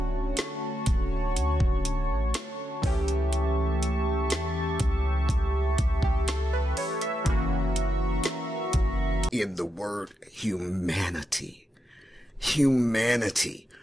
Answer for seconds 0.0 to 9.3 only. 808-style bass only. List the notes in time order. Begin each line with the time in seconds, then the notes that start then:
Already playing: D1
0.87 D1
1.36 D2
1.60 D1
2.10 A1
2.83 C#2
4.31 E2
4.80 C#2
5.29 C#2
5.79 C#2
6.03 C#2
7.26 F#1
8.74 F#1